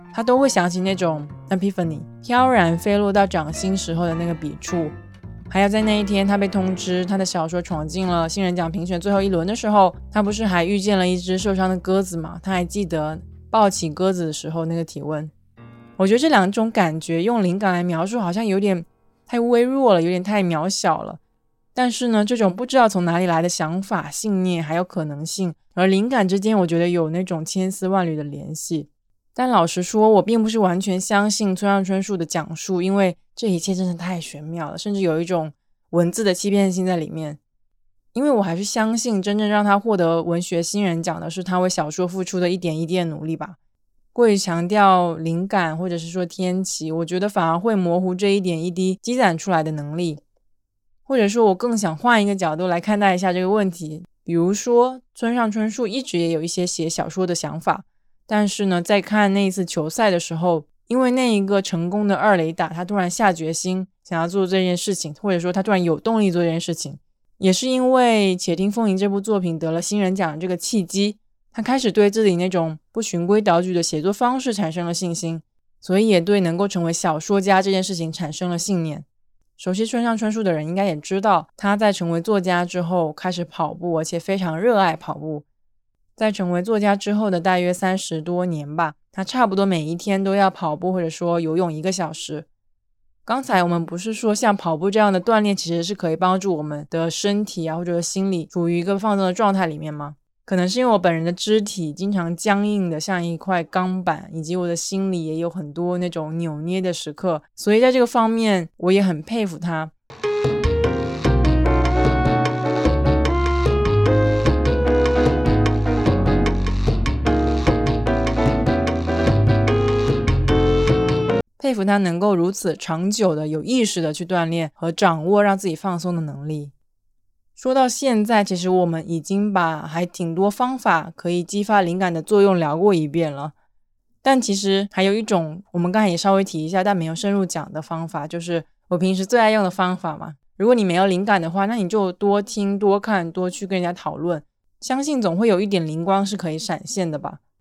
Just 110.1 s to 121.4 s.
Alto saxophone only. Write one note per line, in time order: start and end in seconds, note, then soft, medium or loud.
110.24 110.67 G#4 loud
110.65 111.05 A#4 loud
111.25 111.45 G4 medium
111.44 111.66 D#4 medium
111.65 111.83 F4 medium
111.84 113.01 F#4 loud
113.26 113.67 F4 loud
113.66 114.09 G#4 loud
114.07 114.47 C5 loud
114.67 115.83 B4 loud
119.68 120.25 G#4 loud
120.49 121.31 A4 loud
121.30 121.41 A#4 loud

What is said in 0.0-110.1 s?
他都会想起那种 epiphany 飘然飞落到掌心时候的那个笔触，还有在那一天他被通知他的小说闯进了新人奖评选最后一轮的时候，他不是还遇见了一只受伤的鸽子吗？他还记得抱起鸽子的时候那个体温。我觉得这两种感觉用灵感来描述好像有点太微弱了，有点太渺小了。但是呢，这种不知道从哪里来的想法、信念还有可能性，而灵感之间，我觉得有那种千丝万缕的联系。但老实说，我并不是完全相信村上春树的讲述，因为这一切真的太玄妙了，甚至有一种文字的欺骗性在里面。因为我还是相信，真正让他获得文学新人奖的是他为小说付出的一点一滴的努力吧。过于强调灵感或者是说天启，我觉得反而会模糊这一点一滴积攒出来的能力。或者说，我更想换一个角度来看待一下这个问题，比如说，村上春树一直也有一些写小说的想法。但是呢，在看那一次球赛的时候，因为那一个成功的二垒打，他突然下决心想要做这件事情，或者说他突然有动力做这件事情，也是因为《且听风吟》这部作品得了新人奖这个契机，他开始对自己那种不循规蹈矩的写作方式产生了信心，所以也对能够成为小说家这件事情产生了信念。熟悉村上春树的人应该也知道，他在成为作家之后开始跑步，而且非常热爱跑步。在成为作家之后的大约三十多年吧，他差不多每一天都要跑步或者说游泳一个小时。刚才我们不是说像跑步这样的锻炼其实是可以帮助我们的身体啊或者心理处于一个放松的状态里面吗？可能是因为我本人的肢体经常僵硬的像一块钢板，以及我的心里也有很多那种扭捏的时刻，所以在这个方面我也很佩服他，